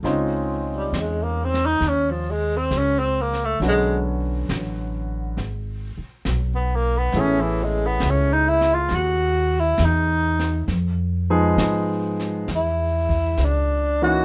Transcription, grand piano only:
0, 0, Header, 1, 2, 480
1, 0, Start_track
1, 0, Tempo, 886263
1, 21, Time_signature, 4, 2, 24, 8
1, 5301, Tempo, 900901
1, 7675, End_track
2, 0, Start_track
2, 0, Title_t, "Grand piano"
2, 0, Program_c, 0, 0
2, 0, Control_c, 0, 64, 127
2, 21, Note_on_c, 0, 65, 60
2, 26, Note_on_c, 0, 56, 51
2, 27, Note_on_c, 0, 60, 54
2, 28, Note_on_c, 0, 63, 63
2, 29, Control_c, 0, 64, 0
2, 29, Note_on_c, 0, 61, 56
2, 133, Control_c, 0, 64, 127
2, 1380, Note_off_c, 0, 65, 0
2, 1383, Note_off_c, 0, 56, 0
2, 1383, Note_off_c, 0, 60, 0
2, 1384, Note_off_c, 0, 61, 0
2, 1384, Note_off_c, 0, 63, 0
2, 1959, Control_c, 0, 64, 0
2, 1960, Note_on_c, 0, 50, 53
2, 1961, Note_on_c, 0, 54, 48
2, 1962, Note_on_c, 0, 59, 48
2, 1964, Note_on_c, 0, 61, 49
2, 1966, Note_on_c, 0, 66, 58
2, 2051, Control_c, 0, 64, 127
2, 2912, Note_off_c, 0, 50, 0
2, 2913, Note_off_c, 0, 54, 0
2, 2913, Note_off_c, 0, 59, 0
2, 2914, Note_off_c, 0, 61, 0
2, 2915, Note_off_c, 0, 66, 0
2, 2916, Control_c, 0, 64, 0
2, 3875, Note_on_c, 0, 64, 50
2, 3877, Note_on_c, 0, 57, 48
2, 3879, Note_on_c, 0, 61, 48
2, 3882, Note_on_c, 0, 59, 49
2, 3883, Note_on_c, 0, 68, 55
2, 3960, Control_c, 0, 64, 127
2, 5218, Note_off_c, 0, 64, 0
2, 5219, Note_off_c, 0, 57, 0
2, 5220, Note_off_c, 0, 61, 0
2, 5221, Note_off_c, 0, 59, 0
2, 5222, Note_off_c, 0, 68, 0
2, 5786, Control_c, 0, 64, 0
2, 5865, Control_c, 0, 64, 127
2, 6107, Note_on_c, 0, 63, 67
2, 6108, Note_on_c, 0, 53, 70
2, 6108, Note_on_c, 0, 56, 64
2, 6109, Note_on_c, 0, 59, 64
2, 6111, Note_on_c, 0, 68, 80
2, 6242, Note_off_c, 0, 53, 0
2, 6242, Note_off_c, 0, 56, 0
2, 6242, Note_off_c, 0, 63, 0
2, 6243, Note_off_c, 0, 59, 0
2, 6244, Note_off_c, 0, 68, 0
2, 6742, Control_c, 0, 64, 0
2, 6824, Control_c, 0, 64, 127
2, 7556, Note_on_c, 0, 52, 62
2, 7556, Note_on_c, 0, 58, 52
2, 7556, Note_on_c, 0, 63, 54
2, 7558, Note_on_c, 0, 61, 55
2, 7559, Note_on_c, 0, 66, 67
2, 7675, Note_off_c, 0, 52, 0
2, 7675, Note_off_c, 0, 58, 0
2, 7675, Note_off_c, 0, 61, 0
2, 7675, Note_off_c, 0, 63, 0
2, 7675, Note_off_c, 0, 66, 0
2, 7675, End_track
0, 0, End_of_file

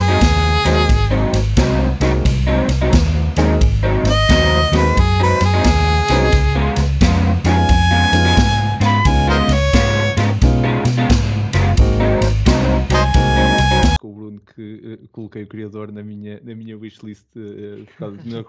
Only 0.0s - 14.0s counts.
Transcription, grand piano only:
0, 0, Header, 1, 2, 480
1, 0, Start_track
1, 0, Tempo, 681044
1, 632, Time_signature, 4, 2, 24, 8
1, 9842, End_track
2, 0, Start_track
2, 0, Title_t, "Grand piano"
2, 0, Program_c, 0, 0
2, 459, Note_on_c, 0, 56, 67
2, 464, Note_on_c, 0, 58, 59
2, 464, Note_on_c, 0, 60, 62
2, 467, Note_on_c, 0, 63, 64
2, 467, Note_on_c, 0, 66, 72
2, 614, Note_off_c, 0, 56, 0
2, 617, Note_off_c, 0, 58, 0
2, 617, Note_off_c, 0, 60, 0
2, 618, Note_off_c, 0, 63, 0
2, 618, Note_off_c, 0, 66, 0
2, 1418, Note_on_c, 0, 56, 66
2, 1418, Note_on_c, 0, 58, 60
2, 1419, Note_on_c, 0, 60, 57
2, 1420, Note_on_c, 0, 63, 59
2, 1424, Note_on_c, 0, 66, 72
2, 1573, Note_off_c, 0, 56, 0
2, 1573, Note_off_c, 0, 58, 0
2, 1573, Note_off_c, 0, 60, 0
2, 1574, Note_off_c, 0, 63, 0
2, 1576, Note_off_c, 0, 66, 0
2, 2377, Note_on_c, 0, 56, 69
2, 2379, Note_on_c, 0, 58, 62
2, 2380, Note_on_c, 0, 60, 59
2, 2380, Note_on_c, 0, 63, 60
2, 2383, Note_on_c, 0, 68, 74
2, 2531, Note_off_c, 0, 56, 0
2, 2532, Note_off_c, 0, 58, 0
2, 2533, Note_off_c, 0, 60, 0
2, 2533, Note_off_c, 0, 63, 0
2, 2534, Note_off_c, 0, 68, 0
2, 3341, Note_on_c, 0, 58, 61
2, 3343, Note_on_c, 0, 56, 62
2, 3346, Note_on_c, 0, 60, 61
2, 3347, Note_on_c, 0, 63, 62
2, 3348, Note_on_c, 0, 66, 76
2, 3492, Note_off_c, 0, 58, 0
2, 3493, Note_off_c, 0, 56, 0
2, 3495, Note_off_c, 0, 60, 0
2, 3495, Note_off_c, 0, 63, 0
2, 3496, Note_off_c, 0, 66, 0
2, 4291, Note_on_c, 0, 56, 66
2, 4294, Note_on_c, 0, 59, 59
2, 4295, Note_on_c, 0, 61, 60
2, 4298, Note_on_c, 0, 63, 58
2, 4300, Note_on_c, 0, 68, 75
2, 4447, Note_off_c, 0, 56, 0
2, 4448, Note_off_c, 0, 59, 0
2, 4449, Note_off_c, 0, 61, 0
2, 4450, Note_off_c, 0, 63, 0
2, 4451, Note_off_c, 0, 68, 0
2, 5252, Note_on_c, 0, 56, 65
2, 5252, Note_on_c, 0, 59, 58
2, 5258, Note_on_c, 0, 61, 64
2, 5258, Note_on_c, 0, 63, 61
2, 5261, Note_on_c, 0, 65, 75
2, 5406, Note_off_c, 0, 56, 0
2, 5407, Note_off_c, 0, 59, 0
2, 5409, Note_off_c, 0, 61, 0
2, 5410, Note_off_c, 0, 63, 0
2, 5411, Note_off_c, 0, 65, 0
2, 5728, Note_on_c, 0, 56, 68
2, 5730, Note_on_c, 0, 61, 62
2, 5731, Note_on_c, 0, 59, 66
2, 5733, Note_on_c, 0, 63, 64
2, 5736, Note_on_c, 0, 65, 80
2, 5884, Note_off_c, 0, 56, 0
2, 5885, Note_off_c, 0, 61, 0
2, 5886, Note_off_c, 0, 59, 0
2, 5887, Note_off_c, 0, 63, 0
2, 5889, Note_off_c, 0, 65, 0
2, 6384, Note_on_c, 0, 56, 63
2, 6384, Note_on_c, 0, 59, 52
2, 6384, Note_on_c, 0, 61, 54
2, 6388, Note_on_c, 0, 65, 65
2, 6391, Note_on_c, 0, 63, 55
2, 6660, Note_off_c, 0, 56, 0
2, 6660, Note_off_c, 0, 61, 0
2, 6661, Note_off_c, 0, 59, 0
2, 6662, Note_off_c, 0, 65, 0
2, 6664, Note_off_c, 0, 63, 0
2, 7349, Note_on_c, 0, 56, 66
2, 7352, Note_on_c, 0, 61, 56
2, 7354, Note_on_c, 0, 59, 57
2, 7354, Note_on_c, 0, 63, 58
2, 7355, Note_on_c, 0, 65, 75
2, 7624, Note_off_c, 0, 56, 0
2, 7625, Note_off_c, 0, 61, 0
2, 7626, Note_off_c, 0, 59, 0
2, 7626, Note_off_c, 0, 63, 0
2, 7627, Note_off_c, 0, 65, 0
2, 8309, Note_on_c, 0, 56, 64
2, 8311, Note_on_c, 0, 58, 59
2, 8312, Note_on_c, 0, 63, 61
2, 8313, Note_on_c, 0, 60, 57
2, 8316, Note_on_c, 0, 66, 68
2, 8585, Note_off_c, 0, 56, 0
2, 8586, Note_off_c, 0, 58, 0
2, 8587, Note_off_c, 0, 60, 0
2, 8587, Note_off_c, 0, 63, 0
2, 8588, Note_off_c, 0, 66, 0
2, 9268, Note_on_c, 0, 56, 65
2, 9271, Note_on_c, 0, 60, 63
2, 9271, Note_on_c, 0, 63, 61
2, 9272, Note_on_c, 0, 58, 63
2, 9276, Note_on_c, 0, 66, 74
2, 9546, Note_off_c, 0, 56, 0
2, 9548, Note_off_c, 0, 58, 0
2, 9548, Note_off_c, 0, 60, 0
2, 9548, Note_off_c, 0, 63, 0
2, 9550, Note_off_c, 0, 66, 0
2, 9842, End_track
0, 0, End_of_file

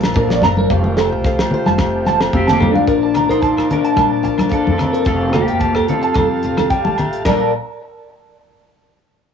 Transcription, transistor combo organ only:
0, 0, Header, 1, 2, 480
1, 0, Start_track
1, 0, Key_signature, -2, "major"
1, 0, Tempo, 546946
1, 613, Time_signature, 4, 2, 24, 8
1, 8190, End_track
2, 0, Start_track
2, 0, Title_t, "Transistor combo organ"
2, 0, Program_c, 0, 18
2, 0, Note_on_c, 0, 58, 71
2, 0, Note_on_c, 0, 62, 60
2, 0, Note_on_c, 0, 69, 73
2, 592, Note_off_c, 0, 69, 0
2, 593, Note_off_c, 0, 62, 0
2, 597, Note_off_c, 0, 58, 0
2, 622, Note_on_c, 0, 67, 78
2, 635, Note_on_c, 0, 65, 65
2, 638, Note_on_c, 0, 57, 66
2, 2510, Note_off_c, 0, 67, 0
2, 2517, Note_off_c, 0, 65, 0
2, 2518, Note_off_c, 0, 57, 0
2, 2533, Note_on_c, 0, 74, 63
2, 2538, Note_on_c, 0, 81, 66
2, 2540, Note_on_c, 0, 58, 54
2, 4430, Note_off_c, 0, 74, 0
2, 4434, Note_off_c, 0, 58, 0
2, 4439, Note_on_c, 0, 67, 62
2, 4444, Note_on_c, 0, 77, 63
2, 6342, Note_off_c, 0, 81, 0
2, 6348, Note_off_c, 0, 67, 0
2, 6350, Note_off_c, 0, 77, 0
2, 6372, Note_on_c, 0, 74, 67
2, 6373, Note_on_c, 0, 69, 65
2, 6374, Note_on_c, 0, 70, 60
2, 6595, Note_off_c, 0, 74, 0
2, 6596, Note_off_c, 0, 69, 0
2, 6596, Note_off_c, 0, 70, 0
2, 8190, End_track
0, 0, End_of_file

